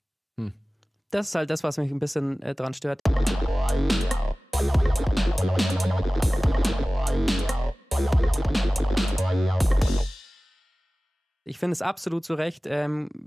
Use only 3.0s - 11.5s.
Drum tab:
CC |----------------|----------------|----------------|----------------|
HH |--x---x--xx---o-|--x---x--xx---o-|--x---x--xx---o-|--x---x--xx---o-|
SD |-ro-----o-r-----|-r--o---o------r|-ro-----o-r-----|-r--o---o------r|
BD |o---------------|o--o----------o-|o---------------|o--o----------o-|

CC |x---------------|
HH |----------------|
SD |----------------|
BD |o---------------|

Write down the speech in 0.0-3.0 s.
Hm. Das ist halt das, was mich ein bisschen äh, dran stört.